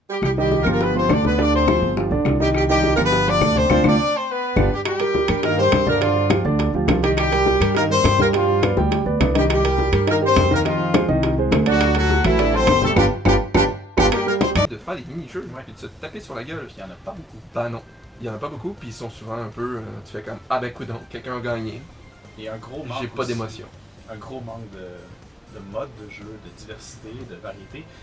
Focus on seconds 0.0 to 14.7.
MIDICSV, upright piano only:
0, 0, Header, 1, 2, 480
1, 0, Start_track
1, 0, Key_signature, -3, "minor"
1, 0, Tempo, 289575
1, 380, Time_signature, 4, 2, 24, 8
1, 8056, Key_signature, -3, "minor"
1, 24289, End_track
2, 0, Start_track
2, 0, Title_t, "Upright piano"
2, 0, Program_c, 0, 0
2, 627, Note_on_c, 0, 51, 70
2, 629, Note_on_c, 0, 63, 68
2, 631, Note_on_c, 0, 75, 73
2, 1018, Note_off_c, 0, 51, 0
2, 1019, Note_off_c, 0, 63, 0
2, 1020, Note_off_c, 0, 75, 0
2, 1113, Note_on_c, 0, 53, 68
2, 1123, Note_on_c, 0, 65, 68
2, 1126, Note_on_c, 0, 67, 65
2, 1501, Note_off_c, 0, 53, 0
2, 1507, Note_off_c, 0, 65, 0
2, 1509, Note_off_c, 0, 67, 0
2, 1579, Note_on_c, 0, 53, 64
2, 1586, Note_on_c, 0, 65, 60
2, 1592, Note_on_c, 0, 67, 59
2, 1776, Note_off_c, 0, 53, 0
2, 1780, Note_off_c, 0, 65, 0
2, 1784, Note_off_c, 0, 67, 0
2, 1800, Note_on_c, 0, 50, 71
2, 1804, Note_on_c, 0, 62, 71
2, 1808, Note_on_c, 0, 74, 66
2, 2201, Note_off_c, 0, 50, 0
2, 2204, Note_off_c, 0, 62, 0
2, 2206, Note_off_c, 0, 74, 0
2, 2285, Note_on_c, 0, 50, 76
2, 2288, Note_on_c, 0, 62, 74
2, 2296, Note_on_c, 0, 74, 72
2, 2684, Note_off_c, 0, 50, 0
2, 2686, Note_off_c, 0, 62, 0
2, 2691, Note_off_c, 0, 74, 0
2, 2772, Note_on_c, 0, 53, 61
2, 2775, Note_on_c, 0, 68, 61
2, 2779, Note_on_c, 0, 65, 58
2, 3168, Note_off_c, 0, 53, 0
2, 3170, Note_off_c, 0, 68, 0
2, 3172, Note_off_c, 0, 65, 0
2, 3260, Note_on_c, 0, 53, 59
2, 3267, Note_on_c, 0, 65, 60
2, 3273, Note_on_c, 0, 67, 62
2, 3456, Note_off_c, 0, 53, 0
2, 3460, Note_off_c, 0, 65, 0
2, 3464, Note_off_c, 0, 67, 0
2, 3509, Note_on_c, 0, 50, 73
2, 3512, Note_on_c, 0, 62, 70
2, 3512, Note_on_c, 0, 74, 75
2, 3898, Note_off_c, 0, 50, 0
2, 3900, Note_off_c, 0, 62, 0
2, 3900, Note_off_c, 0, 74, 0
2, 3983, Note_on_c, 0, 63, 76
2, 3985, Note_on_c, 0, 51, 71
2, 3987, Note_on_c, 0, 75, 74
2, 4374, Note_off_c, 0, 63, 0
2, 4376, Note_off_c, 0, 51, 0
2, 4377, Note_off_c, 0, 75, 0
2, 4468, Note_on_c, 0, 51, 81
2, 4472, Note_on_c, 0, 63, 76
2, 4482, Note_on_c, 0, 75, 76
2, 4857, Note_off_c, 0, 51, 0
2, 4859, Note_off_c, 0, 63, 0
2, 4865, Note_off_c, 0, 75, 0
2, 4926, Note_on_c, 0, 53, 69
2, 4929, Note_on_c, 0, 67, 67
2, 4931, Note_on_c, 0, 65, 71
2, 5324, Note_off_c, 0, 53, 0
2, 5326, Note_off_c, 0, 67, 0
2, 5327, Note_off_c, 0, 65, 0
2, 5427, Note_on_c, 0, 53, 67
2, 5427, Note_on_c, 0, 65, 68
2, 5432, Note_on_c, 0, 67, 62
2, 5620, Note_off_c, 0, 53, 0
2, 5620, Note_off_c, 0, 65, 0
2, 5623, Note_off_c, 0, 67, 0
2, 5651, Note_on_c, 0, 50, 71
2, 5656, Note_on_c, 0, 62, 67
2, 5667, Note_on_c, 0, 74, 74
2, 6047, Note_off_c, 0, 50, 0
2, 6050, Note_off_c, 0, 62, 0
2, 6056, Note_off_c, 0, 74, 0
2, 6136, Note_on_c, 0, 62, 100
2, 6142, Note_on_c, 0, 60, 96
2, 6145, Note_on_c, 0, 65, 97
2, 6290, Note_off_c, 0, 62, 0
2, 6294, Note_off_c, 0, 60, 0
2, 6295, Note_off_c, 0, 65, 0
2, 6378, Note_on_c, 0, 60, 89
2, 6378, Note_on_c, 0, 62, 83
2, 6381, Note_on_c, 0, 65, 92
2, 6531, Note_off_c, 0, 60, 0
2, 6531, Note_off_c, 0, 62, 0
2, 6533, Note_off_c, 0, 65, 0
2, 7567, Note_on_c, 0, 65, 81
2, 7569, Note_on_c, 0, 67, 88
2, 7572, Note_on_c, 0, 62, 87
2, 7724, Note_off_c, 0, 65, 0
2, 7725, Note_off_c, 0, 67, 0
2, 7727, Note_off_c, 0, 62, 0
2, 8290, Note_on_c, 0, 55, 66
2, 8296, Note_on_c, 0, 67, 65
2, 8299, Note_on_c, 0, 70, 70
2, 8686, Note_off_c, 0, 55, 0
2, 8689, Note_off_c, 0, 67, 0
2, 8691, Note_off_c, 0, 70, 0
2, 8767, Note_on_c, 0, 67, 66
2, 8768, Note_on_c, 0, 55, 70
2, 8774, Note_on_c, 0, 70, 67
2, 8967, Note_off_c, 0, 67, 0
2, 8968, Note_off_c, 0, 55, 0
2, 8971, Note_off_c, 0, 70, 0
2, 9000, Note_on_c, 0, 51, 70
2, 9005, Note_on_c, 0, 63, 71
2, 9017, Note_on_c, 0, 75, 70
2, 9203, Note_off_c, 0, 51, 0
2, 9206, Note_off_c, 0, 63, 0
2, 9213, Note_off_c, 0, 75, 0
2, 9247, Note_on_c, 0, 67, 63
2, 9249, Note_on_c, 0, 55, 65
2, 9256, Note_on_c, 0, 70, 66
2, 9644, Note_off_c, 0, 67, 0
2, 9645, Note_off_c, 0, 55, 0
2, 9649, Note_off_c, 0, 70, 0
2, 9722, Note_on_c, 0, 50, 73
2, 9729, Note_on_c, 0, 62, 81
2, 9731, Note_on_c, 0, 74, 72
2, 9924, Note_off_c, 0, 50, 0
2, 9928, Note_off_c, 0, 62, 0
2, 9930, Note_off_c, 0, 74, 0
2, 9970, Note_on_c, 0, 62, 73
2, 9975, Note_on_c, 0, 50, 80
2, 9981, Note_on_c, 0, 74, 77
2, 10366, Note_off_c, 0, 62, 0
2, 10369, Note_off_c, 0, 50, 0
2, 10372, Note_off_c, 0, 74, 0
2, 10453, Note_on_c, 0, 53, 61
2, 10453, Note_on_c, 0, 65, 66
2, 10459, Note_on_c, 0, 67, 64
2, 10650, Note_off_c, 0, 53, 0
2, 10651, Note_off_c, 0, 65, 0
2, 10654, Note_off_c, 0, 67, 0
2, 10687, Note_on_c, 0, 50, 77
2, 10694, Note_on_c, 0, 62, 79
2, 10700, Note_on_c, 0, 74, 81
2, 11084, Note_off_c, 0, 50, 0
2, 11088, Note_off_c, 0, 62, 0
2, 11092, Note_off_c, 0, 74, 0
2, 11180, Note_on_c, 0, 53, 66
2, 11184, Note_on_c, 0, 67, 67
2, 11185, Note_on_c, 0, 65, 67
2, 11375, Note_off_c, 0, 53, 0
2, 11378, Note_off_c, 0, 65, 0
2, 11378, Note_off_c, 0, 67, 0
2, 11416, Note_on_c, 0, 53, 65
2, 11417, Note_on_c, 0, 65, 67
2, 11423, Note_on_c, 0, 67, 66
2, 11613, Note_off_c, 0, 53, 0
2, 11613, Note_off_c, 0, 65, 0
2, 11617, Note_off_c, 0, 67, 0
2, 11656, Note_on_c, 0, 51, 81
2, 11657, Note_on_c, 0, 63, 78
2, 11665, Note_on_c, 0, 75, 77
2, 12050, Note_off_c, 0, 51, 0
2, 12050, Note_off_c, 0, 63, 0
2, 12055, Note_off_c, 0, 75, 0
2, 12129, Note_on_c, 0, 55, 66
2, 12133, Note_on_c, 0, 67, 72
2, 12139, Note_on_c, 0, 70, 66
2, 12526, Note_off_c, 0, 55, 0
2, 12528, Note_off_c, 0, 67, 0
2, 12532, Note_off_c, 0, 70, 0
2, 12611, Note_on_c, 0, 55, 75
2, 12622, Note_on_c, 0, 67, 74
2, 12626, Note_on_c, 0, 70, 70
2, 12810, Note_off_c, 0, 55, 0
2, 12816, Note_off_c, 0, 67, 0
2, 12819, Note_off_c, 0, 70, 0
2, 12860, Note_on_c, 0, 51, 69
2, 12867, Note_on_c, 0, 75, 74
2, 12869, Note_on_c, 0, 63, 71
2, 13055, Note_off_c, 0, 51, 0
2, 13060, Note_off_c, 0, 75, 0
2, 13061, Note_off_c, 0, 63, 0
2, 13106, Note_on_c, 0, 55, 70
2, 13111, Note_on_c, 0, 67, 67
2, 13117, Note_on_c, 0, 70, 67
2, 13496, Note_off_c, 0, 55, 0
2, 13499, Note_off_c, 0, 67, 0
2, 13503, Note_off_c, 0, 70, 0
2, 13580, Note_on_c, 0, 55, 79
2, 13582, Note_on_c, 0, 67, 74
2, 13591, Note_on_c, 0, 79, 77
2, 13776, Note_off_c, 0, 55, 0
2, 13777, Note_off_c, 0, 67, 0
2, 13782, Note_off_c, 0, 79, 0
2, 13818, Note_on_c, 0, 67, 76
2, 13820, Note_on_c, 0, 55, 77
2, 13831, Note_on_c, 0, 79, 79
2, 14211, Note_off_c, 0, 67, 0
2, 14213, Note_off_c, 0, 55, 0
2, 14219, Note_off_c, 0, 79, 0
2, 14297, Note_on_c, 0, 71, 65
2, 14299, Note_on_c, 0, 59, 64
2, 14304, Note_on_c, 0, 74, 62
2, 14494, Note_off_c, 0, 71, 0
2, 14495, Note_off_c, 0, 59, 0
2, 14498, Note_off_c, 0, 74, 0
2, 14539, Note_on_c, 0, 55, 84
2, 14544, Note_on_c, 0, 67, 83
2, 14556, Note_on_c, 0, 79, 83
2, 14932, Note_off_c, 0, 55, 0
2, 14935, Note_off_c, 0, 67, 0
2, 14942, Note_off_c, 0, 79, 0
2, 15004, Note_on_c, 0, 59, 65
2, 15014, Note_on_c, 0, 71, 66
2, 15020, Note_on_c, 0, 74, 67
2, 15207, Note_off_c, 0, 59, 0
2, 15213, Note_off_c, 0, 71, 0
2, 15216, Note_off_c, 0, 74, 0
2, 15248, Note_on_c, 0, 59, 61
2, 15250, Note_on_c, 0, 71, 61
2, 15254, Note_on_c, 0, 74, 62
2, 15449, Note_off_c, 0, 59, 0
2, 15451, Note_off_c, 0, 71, 0
2, 15453, Note_off_c, 0, 74, 0
2, 15483, Note_on_c, 0, 51, 74
2, 15494, Note_on_c, 0, 63, 75
2, 15499, Note_on_c, 0, 75, 76
2, 15883, Note_off_c, 0, 51, 0
2, 15890, Note_off_c, 0, 63, 0
2, 15893, Note_off_c, 0, 75, 0
2, 15981, Note_on_c, 0, 55, 67
2, 15991, Note_on_c, 0, 67, 65
2, 15991, Note_on_c, 0, 70, 66
2, 16374, Note_off_c, 0, 55, 0
2, 16380, Note_off_c, 0, 67, 0
2, 16380, Note_off_c, 0, 70, 0
2, 16451, Note_on_c, 0, 55, 66
2, 16459, Note_on_c, 0, 67, 70
2, 16465, Note_on_c, 0, 70, 72
2, 16652, Note_off_c, 0, 55, 0
2, 16656, Note_off_c, 0, 67, 0
2, 16660, Note_off_c, 0, 70, 0
2, 16691, Note_on_c, 0, 51, 70
2, 16694, Note_on_c, 0, 63, 70
2, 16699, Note_on_c, 0, 75, 72
2, 16891, Note_off_c, 0, 51, 0
2, 16893, Note_off_c, 0, 63, 0
2, 16896, Note_off_c, 0, 75, 0
2, 16932, Note_on_c, 0, 55, 67
2, 16938, Note_on_c, 0, 67, 69
2, 16941, Note_on_c, 0, 70, 64
2, 17329, Note_off_c, 0, 55, 0
2, 17333, Note_off_c, 0, 67, 0
2, 17334, Note_off_c, 0, 70, 0
2, 17419, Note_on_c, 0, 51, 79
2, 17421, Note_on_c, 0, 63, 77
2, 17427, Note_on_c, 0, 75, 80
2, 17616, Note_off_c, 0, 51, 0
2, 17617, Note_off_c, 0, 63, 0
2, 17621, Note_off_c, 0, 75, 0
2, 17665, Note_on_c, 0, 51, 77
2, 17665, Note_on_c, 0, 63, 79
2, 17667, Note_on_c, 0, 75, 76
2, 18056, Note_off_c, 0, 51, 0
2, 18057, Note_off_c, 0, 63, 0
2, 18058, Note_off_c, 0, 75, 0
2, 18131, Note_on_c, 0, 68, 66
2, 18134, Note_on_c, 0, 56, 68
2, 18141, Note_on_c, 0, 72, 68
2, 18332, Note_off_c, 0, 68, 0
2, 18333, Note_off_c, 0, 56, 0
2, 18337, Note_off_c, 0, 72, 0
2, 18375, Note_on_c, 0, 51, 79
2, 18376, Note_on_c, 0, 63, 79
2, 18378, Note_on_c, 0, 75, 81
2, 18771, Note_off_c, 0, 51, 0
2, 18772, Note_off_c, 0, 63, 0
2, 18773, Note_off_c, 0, 75, 0
2, 18870, Note_on_c, 0, 56, 68
2, 18874, Note_on_c, 0, 68, 68
2, 18880, Note_on_c, 0, 72, 72
2, 19063, Note_off_c, 0, 56, 0
2, 19065, Note_off_c, 0, 68, 0
2, 19069, Note_off_c, 0, 72, 0
2, 19106, Note_on_c, 0, 56, 67
2, 19114, Note_on_c, 0, 68, 63
2, 19116, Note_on_c, 0, 72, 67
2, 19300, Note_off_c, 0, 56, 0
2, 19305, Note_off_c, 0, 68, 0
2, 19306, Note_off_c, 0, 72, 0
2, 19338, Note_on_c, 0, 50, 80
2, 19343, Note_on_c, 0, 62, 78
2, 19353, Note_on_c, 0, 74, 83
2, 19733, Note_off_c, 0, 50, 0
2, 19735, Note_off_c, 0, 62, 0
2, 19742, Note_off_c, 0, 74, 0
2, 19824, Note_on_c, 0, 54, 65
2, 19826, Note_on_c, 0, 66, 71
2, 19830, Note_on_c, 0, 69, 68
2, 20216, Note_off_c, 0, 54, 0
2, 20217, Note_off_c, 0, 66, 0
2, 20219, Note_off_c, 0, 69, 0
2, 20301, Note_on_c, 0, 54, 70
2, 20313, Note_on_c, 0, 66, 72
2, 20318, Note_on_c, 0, 69, 68
2, 20498, Note_off_c, 0, 54, 0
2, 20505, Note_off_c, 0, 66, 0
2, 20508, Note_off_c, 0, 69, 0
2, 20537, Note_on_c, 0, 50, 73
2, 20543, Note_on_c, 0, 62, 74
2, 20546, Note_on_c, 0, 74, 67
2, 20735, Note_off_c, 0, 50, 0
2, 20739, Note_off_c, 0, 62, 0
2, 20740, Note_off_c, 0, 74, 0
2, 20770, Note_on_c, 0, 54, 65
2, 20780, Note_on_c, 0, 66, 63
2, 20786, Note_on_c, 0, 69, 67
2, 21167, Note_off_c, 0, 54, 0
2, 21173, Note_off_c, 0, 66, 0
2, 21177, Note_off_c, 0, 69, 0
2, 21256, Note_on_c, 0, 55, 79
2, 21257, Note_on_c, 0, 67, 83
2, 21269, Note_on_c, 0, 79, 79
2, 21454, Note_off_c, 0, 55, 0
2, 21455, Note_off_c, 0, 67, 0
2, 21462, Note_off_c, 0, 79, 0
2, 21499, Note_on_c, 0, 71, 95
2, 21500, Note_on_c, 0, 65, 98
2, 21505, Note_on_c, 0, 67, 97
2, 21652, Note_off_c, 0, 71, 0
2, 21654, Note_off_c, 0, 65, 0
2, 21656, Note_off_c, 0, 67, 0
2, 21974, Note_on_c, 0, 65, 89
2, 21981, Note_on_c, 0, 71, 89
2, 21983, Note_on_c, 0, 67, 89
2, 22129, Note_off_c, 0, 65, 0
2, 22134, Note_off_c, 0, 71, 0
2, 22135, Note_off_c, 0, 67, 0
2, 22453, Note_on_c, 0, 67, 84
2, 22454, Note_on_c, 0, 71, 85
2, 22455, Note_on_c, 0, 65, 85
2, 22609, Note_off_c, 0, 67, 0
2, 22609, Note_off_c, 0, 71, 0
2, 22610, Note_off_c, 0, 65, 0
2, 23154, Note_on_c, 0, 67, 89
2, 23157, Note_on_c, 0, 65, 85
2, 23163, Note_on_c, 0, 71, 91
2, 23317, Note_off_c, 0, 67, 0
2, 23318, Note_off_c, 0, 65, 0
2, 23322, Note_off_c, 0, 71, 0
2, 23406, Note_on_c, 0, 58, 73
2, 23411, Note_on_c, 0, 70, 74
2, 23419, Note_on_c, 0, 82, 75
2, 23607, Note_off_c, 0, 58, 0
2, 23610, Note_off_c, 0, 70, 0
2, 23615, Note_off_c, 0, 82, 0
2, 23643, Note_on_c, 0, 55, 73
2, 23646, Note_on_c, 0, 67, 74
2, 23654, Note_on_c, 0, 79, 77
2, 24041, Note_off_c, 0, 55, 0
2, 24042, Note_off_c, 0, 67, 0
2, 24047, Note_off_c, 0, 79, 0
2, 24120, Note_on_c, 0, 63, 71
2, 24134, Note_on_c, 0, 75, 81
2, 24137, Note_on_c, 0, 87, 74
2, 24289, Note_off_c, 0, 63, 0
2, 24289, Note_off_c, 0, 75, 0
2, 24289, Note_off_c, 0, 87, 0
2, 24289, End_track
0, 0, End_of_file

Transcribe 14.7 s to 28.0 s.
de faire des mini-jeux, Ouais. puis de se taper sur la gueule. Puis il y en a pas beaucoup. Ben non, il y en a pas beaucoup, puis ils sont souvent un peu. euh, tu fais comme Ah ben coudon, quelqu'un a gagné, Et un gros manque j'ai pas aussi- d'émotion. Un gros manque de, de mode de jeu, de diversité, de variété.